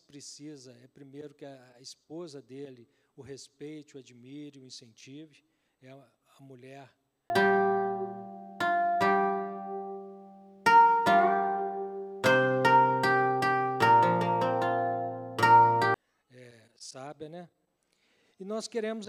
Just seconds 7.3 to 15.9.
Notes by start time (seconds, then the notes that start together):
Already playing: A#2 F4 A#4
7.35 G3 G4
7.98 F#4
8.13 F4
8.60 F4
9.01 G3 G4
10.66 A#4
11.06 G3 F4
11.29 G4
12.24 C3 C5
12.65 A#4
13.03 G4
13.42 G4
13.80 A#2 A#4
14.03 F3
14.21 A#3
14.41 C4
14.62 F4
15.38 A#2
15.43 A#4
15.82 G4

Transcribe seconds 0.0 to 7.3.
precisa, é primeiro que a, a esposa dele o respeite, o admire, o incentive é a mulher